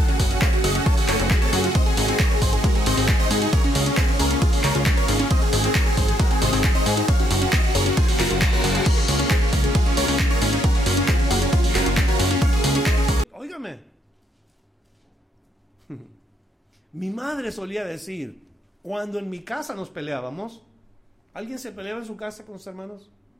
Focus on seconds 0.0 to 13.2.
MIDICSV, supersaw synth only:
0, 0, Header, 1, 2, 480
1, 0, Start_track
1, 0, Key_signature, -5, "major"
1, 0, Tempo, 444444
1, 1891, Time_signature, 4, 2, 24, 8
1, 14296, End_track
2, 0, Start_track
2, 0, Title_t, "Supersaw synth"
2, 0, Program_c, 0, 81
2, 90, Note_on_c, 0, 66, 63
2, 183, Note_off_c, 0, 66, 0
2, 210, Note_on_c, 0, 66, 65
2, 303, Note_off_c, 0, 66, 0
2, 331, Note_on_c, 0, 66, 61
2, 424, Note_off_c, 0, 66, 0
2, 450, Note_on_c, 0, 73, 76
2, 450, Note_on_c, 0, 77, 88
2, 543, Note_off_c, 0, 73, 0
2, 543, Note_off_c, 0, 77, 0
2, 571, Note_on_c, 0, 66, 62
2, 664, Note_off_c, 0, 66, 0
2, 690, Note_on_c, 0, 66, 78
2, 691, Note_on_c, 0, 75, 95
2, 783, Note_off_c, 0, 66, 0
2, 784, Note_off_c, 0, 75, 0
2, 811, Note_on_c, 0, 66, 65
2, 904, Note_off_c, 0, 66, 0
2, 930, Note_on_c, 0, 69, 76
2, 930, Note_on_c, 0, 73, 87
2, 1023, Note_off_c, 0, 69, 0
2, 1023, Note_off_c, 0, 73, 0
2, 1052, Note_on_c, 0, 66, 64
2, 1144, Note_off_c, 0, 66, 0
2, 1171, Note_on_c, 0, 69, 82
2, 1171, Note_on_c, 0, 73, 99
2, 1264, Note_off_c, 0, 69, 0
2, 1264, Note_off_c, 0, 73, 0
2, 1291, Note_on_c, 0, 66, 60
2, 1384, Note_off_c, 0, 66, 0
2, 1411, Note_on_c, 0, 66, 64
2, 1504, Note_off_c, 0, 66, 0
2, 1531, Note_on_c, 0, 73, 97
2, 1532, Note_on_c, 0, 69, 78
2, 1624, Note_off_c, 0, 69, 0
2, 1624, Note_off_c, 0, 73, 0
2, 1651, Note_on_c, 0, 66, 67
2, 1744, Note_off_c, 0, 66, 0
2, 1771, Note_on_c, 0, 66, 65
2, 1864, Note_off_c, 0, 66, 0
2, 1891, Note_on_c, 0, 75, 97
2, 1892, Note_on_c, 0, 72, 79
2, 1984, Note_off_c, 0, 72, 0
2, 1984, Note_off_c, 0, 75, 0
2, 2010, Note_on_c, 0, 68, 65
2, 2104, Note_off_c, 0, 68, 0
2, 2131, Note_on_c, 0, 68, 69
2, 2224, Note_off_c, 0, 68, 0
2, 2253, Note_on_c, 0, 68, 65
2, 2345, Note_off_c, 0, 68, 0
2, 2374, Note_on_c, 0, 70, 76
2, 2374, Note_on_c, 0, 73, 91
2, 2465, Note_off_c, 0, 70, 0
2, 2465, Note_off_c, 0, 73, 0
2, 2494, Note_on_c, 0, 68, 63
2, 2586, Note_off_c, 0, 68, 0
2, 2613, Note_on_c, 0, 68, 80
2, 2613, Note_on_c, 0, 72, 95
2, 2705, Note_off_c, 0, 68, 0
2, 2705, Note_off_c, 0, 72, 0
2, 2735, Note_on_c, 0, 68, 63
2, 2826, Note_off_c, 0, 68, 0
2, 2853, Note_on_c, 0, 70, 91
2, 2854, Note_on_c, 0, 66, 73
2, 2945, Note_off_c, 0, 66, 0
2, 2945, Note_off_c, 0, 70, 0
2, 2975, Note_on_c, 0, 68, 62
2, 3066, Note_off_c, 0, 68, 0
2, 3095, Note_on_c, 0, 72, 77
2, 3095, Note_on_c, 0, 75, 96
2, 3186, Note_off_c, 0, 72, 0
2, 3186, Note_off_c, 0, 75, 0
2, 3214, Note_on_c, 0, 68, 65
2, 3305, Note_off_c, 0, 68, 0
2, 3336, Note_on_c, 0, 68, 67
2, 3427, Note_off_c, 0, 68, 0
2, 3454, Note_on_c, 0, 75, 97
2, 3455, Note_on_c, 0, 72, 77
2, 3545, Note_off_c, 0, 75, 0
2, 3546, Note_off_c, 0, 72, 0
2, 3573, Note_on_c, 0, 68, 67
2, 3665, Note_off_c, 0, 68, 0
2, 3691, Note_on_c, 0, 68, 67
2, 3784, Note_off_c, 0, 68, 0
2, 3813, Note_on_c, 0, 70, 78
2, 3813, Note_on_c, 0, 73, 102
2, 3905, Note_off_c, 0, 70, 0
2, 3905, Note_off_c, 0, 73, 0
2, 3931, Note_on_c, 0, 61, 64
2, 4024, Note_off_c, 0, 61, 0
2, 4051, Note_on_c, 0, 61, 64
2, 4144, Note_off_c, 0, 61, 0
2, 4170, Note_on_c, 0, 61, 65
2, 4264, Note_off_c, 0, 61, 0
2, 4289, Note_on_c, 0, 68, 78
2, 4289, Note_on_c, 0, 72, 92
2, 4383, Note_off_c, 0, 68, 0
2, 4383, Note_off_c, 0, 72, 0
2, 4410, Note_on_c, 0, 61, 65
2, 4503, Note_off_c, 0, 61, 0
2, 4528, Note_on_c, 0, 70, 93
2, 4529, Note_on_c, 0, 61, 81
2, 4623, Note_off_c, 0, 61, 0
2, 4623, Note_off_c, 0, 70, 0
2, 4651, Note_on_c, 0, 61, 64
2, 4744, Note_off_c, 0, 61, 0
2, 4770, Note_on_c, 0, 68, 93
2, 4771, Note_on_c, 0, 65, 77
2, 4864, Note_off_c, 0, 65, 0
2, 4864, Note_off_c, 0, 68, 0
2, 4892, Note_on_c, 0, 61, 63
2, 4984, Note_off_c, 0, 61, 0
2, 5012, Note_on_c, 0, 73, 99
2, 5013, Note_on_c, 0, 70, 82
2, 5105, Note_off_c, 0, 70, 0
2, 5105, Note_off_c, 0, 73, 0
2, 5132, Note_on_c, 0, 61, 66
2, 5224, Note_off_c, 0, 61, 0
2, 5251, Note_on_c, 0, 61, 67
2, 5344, Note_off_c, 0, 61, 0
2, 5370, Note_on_c, 0, 70, 77
2, 5370, Note_on_c, 0, 73, 97
2, 5464, Note_off_c, 0, 70, 0
2, 5464, Note_off_c, 0, 73, 0
2, 5490, Note_on_c, 0, 61, 68
2, 5583, Note_off_c, 0, 61, 0
2, 5611, Note_on_c, 0, 61, 67
2, 5704, Note_off_c, 0, 61, 0
2, 5730, Note_on_c, 0, 72, 77
2, 5730, Note_on_c, 0, 75, 105
2, 5823, Note_off_c, 0, 75, 0
2, 5824, Note_off_c, 0, 72, 0
2, 5850, Note_on_c, 0, 68, 65
2, 5943, Note_off_c, 0, 68, 0
2, 5970, Note_on_c, 0, 68, 69
2, 6063, Note_off_c, 0, 68, 0
2, 6091, Note_on_c, 0, 68, 66
2, 6184, Note_off_c, 0, 68, 0
2, 6210, Note_on_c, 0, 70, 78
2, 6210, Note_on_c, 0, 73, 90
2, 6303, Note_off_c, 0, 73, 0
2, 6304, Note_off_c, 0, 70, 0
2, 6330, Note_on_c, 0, 68, 65
2, 6423, Note_off_c, 0, 68, 0
2, 6451, Note_on_c, 0, 68, 78
2, 6451, Note_on_c, 0, 72, 91
2, 6544, Note_off_c, 0, 68, 0
2, 6544, Note_off_c, 0, 72, 0
2, 6569, Note_on_c, 0, 68, 65
2, 6663, Note_off_c, 0, 68, 0
2, 6691, Note_on_c, 0, 66, 78
2, 6691, Note_on_c, 0, 70, 86
2, 6784, Note_off_c, 0, 66, 0
2, 6784, Note_off_c, 0, 70, 0
2, 6811, Note_on_c, 0, 68, 65
2, 6904, Note_off_c, 0, 68, 0
2, 6930, Note_on_c, 0, 72, 77
2, 6931, Note_on_c, 0, 75, 93
2, 7023, Note_off_c, 0, 72, 0
2, 7024, Note_off_c, 0, 75, 0
2, 7051, Note_on_c, 0, 68, 62
2, 7144, Note_off_c, 0, 68, 0
2, 7169, Note_on_c, 0, 68, 67
2, 7263, Note_off_c, 0, 68, 0
2, 7289, Note_on_c, 0, 72, 82
2, 7289, Note_on_c, 0, 75, 98
2, 7383, Note_off_c, 0, 72, 0
2, 7383, Note_off_c, 0, 75, 0
2, 7409, Note_on_c, 0, 68, 63
2, 7503, Note_off_c, 0, 68, 0
2, 7530, Note_on_c, 0, 68, 63
2, 7623, Note_off_c, 0, 68, 0
2, 7650, Note_on_c, 0, 77, 101
2, 7651, Note_on_c, 0, 73, 78
2, 7744, Note_off_c, 0, 73, 0
2, 7744, Note_off_c, 0, 77, 0
2, 7770, Note_on_c, 0, 66, 68
2, 7863, Note_off_c, 0, 66, 0
2, 7889, Note_on_c, 0, 66, 68
2, 7983, Note_off_c, 0, 66, 0
2, 8007, Note_on_c, 0, 66, 65
2, 8102, Note_off_c, 0, 66, 0
2, 8127, Note_on_c, 0, 66, 77
2, 8128, Note_on_c, 0, 75, 90
2, 8222, Note_off_c, 0, 66, 0
2, 8222, Note_off_c, 0, 75, 0
2, 8247, Note_on_c, 0, 66, 68
2, 8342, Note_off_c, 0, 66, 0
2, 8367, Note_on_c, 0, 70, 84
2, 8368, Note_on_c, 0, 73, 96
2, 8462, Note_off_c, 0, 70, 0
2, 8462, Note_off_c, 0, 73, 0
2, 8488, Note_on_c, 0, 66, 64
2, 8582, Note_off_c, 0, 66, 0
2, 8607, Note_on_c, 0, 68, 79
2, 8607, Note_on_c, 0, 72, 85
2, 8702, Note_off_c, 0, 68, 0
2, 8702, Note_off_c, 0, 72, 0
2, 8728, Note_on_c, 0, 66, 64
2, 8822, Note_off_c, 0, 66, 0
2, 8848, Note_on_c, 0, 66, 84
2, 8848, Note_on_c, 0, 70, 96
2, 8942, Note_off_c, 0, 70, 0
2, 8943, Note_off_c, 0, 66, 0
2, 8969, Note_on_c, 0, 66, 62
2, 9063, Note_off_c, 0, 66, 0
2, 9089, Note_on_c, 0, 66, 69
2, 9183, Note_off_c, 0, 66, 0
2, 9209, Note_on_c, 0, 70, 93
2, 9210, Note_on_c, 0, 66, 80
2, 9303, Note_off_c, 0, 66, 0
2, 9303, Note_off_c, 0, 70, 0
2, 9329, Note_on_c, 0, 66, 65
2, 9423, Note_off_c, 0, 66, 0
2, 9448, Note_on_c, 0, 66, 63
2, 9542, Note_off_c, 0, 66, 0
2, 9570, Note_on_c, 0, 70, 78
2, 9570, Note_on_c, 0, 73, 101
2, 9663, Note_off_c, 0, 70, 0
2, 9663, Note_off_c, 0, 73, 0
2, 9689, Note_on_c, 0, 61, 64
2, 9783, Note_off_c, 0, 61, 0
2, 9809, Note_on_c, 0, 61, 67
2, 9903, Note_off_c, 0, 61, 0
2, 9928, Note_on_c, 0, 61, 61
2, 10023, Note_off_c, 0, 61, 0
2, 10048, Note_on_c, 0, 68, 76
2, 10048, Note_on_c, 0, 72, 88
2, 10142, Note_off_c, 0, 72, 0
2, 10143, Note_off_c, 0, 68, 0
2, 10168, Note_on_c, 0, 61, 65
2, 10262, Note_off_c, 0, 61, 0
2, 10289, Note_on_c, 0, 61, 79
2, 10289, Note_on_c, 0, 70, 93
2, 10383, Note_off_c, 0, 61, 0
2, 10383, Note_off_c, 0, 70, 0
2, 10409, Note_on_c, 0, 61, 65
2, 10503, Note_off_c, 0, 61, 0
2, 10528, Note_on_c, 0, 65, 77
2, 10529, Note_on_c, 0, 68, 92
2, 10622, Note_off_c, 0, 65, 0
2, 10623, Note_off_c, 0, 68, 0
2, 10648, Note_on_c, 0, 61, 65
2, 10742, Note_off_c, 0, 61, 0
2, 10769, Note_on_c, 0, 70, 79
2, 10769, Note_on_c, 0, 73, 96
2, 10863, Note_off_c, 0, 70, 0
2, 10863, Note_off_c, 0, 73, 0
2, 10889, Note_on_c, 0, 61, 63
2, 10983, Note_off_c, 0, 61, 0
2, 11007, Note_on_c, 0, 61, 67
2, 11102, Note_off_c, 0, 61, 0
2, 11127, Note_on_c, 0, 73, 94
2, 11128, Note_on_c, 0, 70, 78
2, 11222, Note_off_c, 0, 70, 0
2, 11222, Note_off_c, 0, 73, 0
2, 11248, Note_on_c, 0, 61, 66
2, 11342, Note_off_c, 0, 61, 0
2, 11369, Note_on_c, 0, 61, 65
2, 11463, Note_off_c, 0, 61, 0
2, 11489, Note_on_c, 0, 66, 75
2, 11489, Note_on_c, 0, 70, 104
2, 11583, Note_off_c, 0, 66, 0
2, 11583, Note_off_c, 0, 70, 0
2, 11609, Note_on_c, 0, 61, 65
2, 11703, Note_off_c, 0, 61, 0
2, 11728, Note_on_c, 0, 61, 67
2, 11822, Note_off_c, 0, 61, 0
2, 11847, Note_on_c, 0, 61, 67
2, 11942, Note_off_c, 0, 61, 0
2, 11966, Note_on_c, 0, 65, 77
2, 11967, Note_on_c, 0, 68, 92
2, 12061, Note_off_c, 0, 65, 0
2, 12062, Note_off_c, 0, 68, 0
2, 12087, Note_on_c, 0, 61, 63
2, 12182, Note_off_c, 0, 61, 0
2, 12208, Note_on_c, 0, 58, 85
2, 12209, Note_on_c, 0, 66, 93
2, 12302, Note_off_c, 0, 58, 0
2, 12303, Note_off_c, 0, 66, 0
2, 12329, Note_on_c, 0, 61, 66
2, 12423, Note_off_c, 0, 61, 0
2, 12446, Note_on_c, 0, 61, 76
2, 12447, Note_on_c, 0, 65, 86
2, 12542, Note_off_c, 0, 61, 0
2, 12542, Note_off_c, 0, 65, 0
2, 12567, Note_on_c, 0, 61, 67
2, 12662, Note_off_c, 0, 61, 0
2, 12689, Note_on_c, 0, 66, 83
2, 12689, Note_on_c, 0, 70, 96
2, 12783, Note_off_c, 0, 66, 0
2, 12783, Note_off_c, 0, 70, 0
2, 12807, Note_on_c, 0, 61, 63
2, 12902, Note_off_c, 0, 61, 0
2, 12927, Note_on_c, 0, 61, 68
2, 13022, Note_off_c, 0, 61, 0
2, 13046, Note_on_c, 0, 66, 75
2, 13046, Note_on_c, 0, 70, 96
2, 13141, Note_off_c, 0, 70, 0
2, 13142, Note_off_c, 0, 66, 0
2, 13167, Note_on_c, 0, 61, 68
2, 13262, Note_off_c, 0, 61, 0
2, 13287, Note_on_c, 0, 61, 66
2, 13382, Note_off_c, 0, 61, 0
2, 13408, Note_on_c, 0, 73, 76
2, 13408, Note_on_c, 0, 77, 97
2, 13502, Note_off_c, 0, 73, 0
2, 13502, Note_off_c, 0, 77, 0
2, 13528, Note_on_c, 0, 68, 66
2, 13622, Note_off_c, 0, 68, 0
2, 13647, Note_on_c, 0, 68, 67
2, 13742, Note_off_c, 0, 68, 0
2, 13771, Note_on_c, 0, 68, 65
2, 13864, Note_off_c, 0, 68, 0
2, 13889, Note_on_c, 0, 72, 77
2, 13890, Note_on_c, 0, 75, 89
2, 13983, Note_off_c, 0, 72, 0
2, 13983, Note_off_c, 0, 75, 0
2, 14011, Note_on_c, 0, 68, 67
2, 14104, Note_off_c, 0, 68, 0
2, 14130, Note_on_c, 0, 70, 81
2, 14130, Note_on_c, 0, 73, 92
2, 14223, Note_off_c, 0, 70, 0
2, 14224, Note_off_c, 0, 73, 0
2, 14250, Note_on_c, 0, 68, 66
2, 14296, Note_off_c, 0, 68, 0
2, 14296, End_track
0, 0, End_of_file